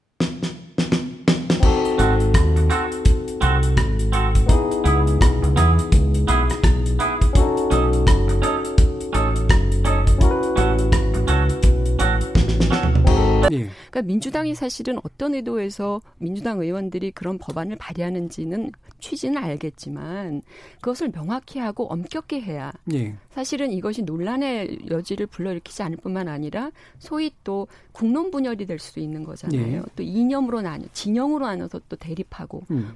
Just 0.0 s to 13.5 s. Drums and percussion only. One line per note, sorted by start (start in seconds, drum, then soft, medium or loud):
0.20 snare medium
0.43 snare soft
0.78 snare medium
0.92 snare medium
1.28 snare medium
1.50 snare medium
1.63 kick loud
1.63 crash medium
1.85 closed hi-hat soft
1.99 closed hi-hat medium
2.20 closed hi-hat soft
2.34 kick loud
2.34 cross-stick loud
2.34 closed hi-hat medium
2.56 closed hi-hat soft
2.70 closed hi-hat medium
2.92 closed hi-hat medium
3.05 kick loud
3.05 closed hi-hat medium
3.28 closed hi-hat soft
3.42 closed hi-hat medium
3.63 closed hi-hat medium
3.77 kick loud
3.77 cross-stick loud
3.77 closed hi-hat medium
3.99 closed hi-hat medium
4.13 closed hi-hat medium
4.35 kick medium
4.35 closed hi-hat medium
4.49 kick loud
4.49 closed hi-hat medium
4.71 closed hi-hat soft
4.86 closed hi-hat medium
5.07 closed hi-hat soft
5.21 kick loud
5.21 cross-stick loud
5.21 closed hi-hat medium
5.44 closed hi-hat soft
5.57 cross-stick medium
5.57 closed hi-hat medium
5.79 closed hi-hat medium
5.92 kick loud
5.92 closed hi-hat medium
6.14 closed hi-hat soft
6.28 closed hi-hat medium
6.50 cross-stick medium
6.50 closed hi-hat medium
6.64 kick loud
6.64 cross-stick loud
6.64 closed hi-hat medium
6.86 closed hi-hat medium
7.00 closed hi-hat medium
7.21 kick medium
7.21 closed hi-hat medium
7.35 kick loud
7.35 closed hi-hat medium
7.57 closed hi-hat soft
7.71 closed hi-hat medium
7.93 closed hi-hat medium
8.07 kick loud
8.07 cross-stick loud
8.07 closed hi-hat medium
8.29 closed hi-hat soft
8.43 closed hi-hat medium
8.65 closed hi-hat medium
8.78 kick loud
8.78 closed hi-hat medium
9.01 closed hi-hat soft
9.14 closed hi-hat medium
9.36 closed hi-hat medium
9.49 kick loud
9.49 cross-stick loud
9.49 closed hi-hat medium
9.72 closed hi-hat medium
9.85 closed hi-hat medium
10.07 kick medium
10.07 closed hi-hat medium
10.21 kick loud
10.21 closed hi-hat medium
10.43 closed hi-hat soft
10.57 closed hi-hat medium
10.79 closed hi-hat soft
10.92 kick loud
10.92 cross-stick loud
10.92 closed hi-hat medium
11.14 closed hi-hat soft
11.28 closed hi-hat medium
11.49 closed hi-hat medium
11.63 kick loud
11.63 closed hi-hat medium
11.86 closed hi-hat medium
12.00 closed hi-hat medium
12.21 closed hi-hat soft
12.35 kick loud
12.35 snare medium
12.48 snare soft
12.60 snare medium
12.72 snare medium
12.83 floor tom medium
12.95 floor tom medium
13.07 kick loud
13.07 crash medium
13.43 closed hi-hat medium